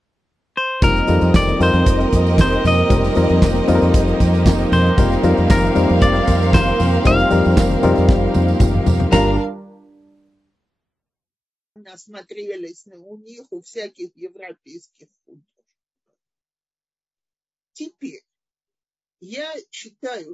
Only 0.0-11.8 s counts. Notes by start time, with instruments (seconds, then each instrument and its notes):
0.57 clean electric guitar C5
0.81 fingered electric bass F1, string section F3 A#3 D#4 G4, reed electric piano G3 C4 D#4 F4 A#4, violin section C4 A#4 D#5, clean electric guitar A#4, kick, closed hi-hat, tambourine, low conga
0.97 closed hi-hat
1.07 fingered electric bass F2, reed electric piano G3 C4 D#4 F4 A4, closed hi-hat, tambourine, high conga
1.21 fingered electric bass F2, closed hi-hat, tambourine
1.34 fingered electric bass F1, clean electric guitar D5, kick, snare, clap, tambourine, muted conga, high conga
1.47 closed hi-hat, high conga
1.60 fingered electric bass F2, reed electric piano G3 C4 D#4 F4 A#4, clean electric guitar C5, closed hi-hat, tambourine, muted conga
1.74 fingered electric bass F2, closed hi-hat
1.86 fingered electric bass F1, kick, closed hi-hat, tambourine, muted conga
2.00 closed hi-hat
2.13 fingered electric bass F2, kick, closed hi-hat, tambourine, muted conga
2.26 closed hi-hat, tambourine
2.38 fingered electric bass F1, clean electric guitar C5, kick, snare, clap, tambourine, muted conga, high conga
2.52 closed hi-hat
2.64 fingered electric bass F2, clean electric guitar D#5, snare, open hi-hat, tambourine, muted conga, low conga
2.79 closed hi-hat
2.90 fingered electric bass F1, reed electric piano G3 C4 D#4 F4 A#4, kick, closed hi-hat, tambourine, muted conga, low conga
3.04 closed hi-hat, tambourine
3.15 fingered electric bass F2, reed electric piano G3 C4 D#4 F4 A#4, closed hi-hat, tambourine, high conga
3.29 fingered electric bass F2, closed hi-hat
3.42 fingered electric bass F1, kick, snare, clap, tambourine, muted conga, high conga
3.54 closed hi-hat, high conga
3.67 fingered electric bass F2, reed electric piano G3 C4 D#4 F4 A4, closed hi-hat, tambourine, muted conga
3.75 reed electric piano A#4
3.81 fingered electric bass F2, closed hi-hat, tambourine
3.94 fingered electric bass F1, kick, closed hi-hat, tambourine
4.08 closed hi-hat
4.20 fingered electric bass F2, kick, closed hi-hat, tambourine
4.34 closed hi-hat, tambourine
4.46 fingered electric bass F1, kick, snare, clap, tambourine, muted conga, high conga
4.60 closed hi-hat
4.72 fingered electric bass F2, clean electric guitar C5, snare, open hi-hat, tambourine, low conga
4.87 closed hi-hat
4.97 fingered electric bass F1, reed electric piano G3 C4 D#4 F4 A#4, violin section C4 A#4 F5, kick, closed hi-hat, tambourine, muted conga, low conga
5.12 closed hi-hat, tambourine
5.23 fingered electric bass F2, reed electric piano G3 C4 D#4 F4 A#4, closed hi-hat, tambourine, muted conga, high conga
5.37 fingered electric bass F2, closed hi-hat
5.50 fingered electric bass F1, clean electric guitar A#4, kick, snare, clap, tambourine, high conga
5.62 closed hi-hat, high conga
5.75 fingered electric bass F2, reed electric piano G3 C4 D#4 F4 A#4, closed hi-hat, tambourine
5.89 fingered electric bass F2, closed hi-hat
6.01 fingered electric bass F1, clean electric guitar D5, kick, closed hi-hat, tambourine
6.15 closed hi-hat
6.27 fingered electric bass F2, kick, closed hi-hat, tambourine, muted conga
6.42 closed hi-hat, tambourine
6.53 fingered electric bass F1, clean electric guitar C5, kick, snare, clap, tambourine, muted conga, high conga
6.67 closed hi-hat
6.80 fingered electric bass F2, snare, open hi-hat, tambourine, muted conga, low conga
6.94 closed hi-hat
7.05 fingered electric bass F1, reed electric piano G3 C4 D#4 F4 C5, clean electric guitar F5, kick, closed hi-hat, tambourine, low conga
7.18 closed hi-hat, tambourine
7.31 fingered electric bass F2, reed electric piano G3 C4 D#4 F4 A#4, closed hi-hat, tambourine, muted conga, high conga
7.44 fingered electric bass F2, closed hi-hat, tambourine
7.57 fingered electric bass F1, kick, snare, clap, tambourine, muted conga, high conga
7.70 closed hi-hat, high conga
7.83 fingered electric bass F2, reed electric piano G3 C4 D#4 F4 A#4, closed hi-hat, tambourine, low conga
7.96 fingered electric bass F2, closed hi-hat, tambourine
8.09 fingered electric bass F1, kick, snare, tambourine
8.34 fingered electric bass F2, high tom, tambourine, muted conga
8.48 tambourine
8.60 fingered electric bass F1, kick, mid tom, tambourine, high conga
8.74 mid tom
8.86 fingered electric bass F2, floor tom, tambourine, muted conga, low conga
9.00 floor tom
9.12 fingered electric bass G1, reed electric piano G3 A#3 D4 F4 A#4, string section G3 D4 F4 A#4, violin section D4 A#4 F5, clean electric guitar A#5, snare, floor tom, tambourine, splash, high conga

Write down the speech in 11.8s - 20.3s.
насмотрелись на у них, у всяких европейских художников. Теперь я читаю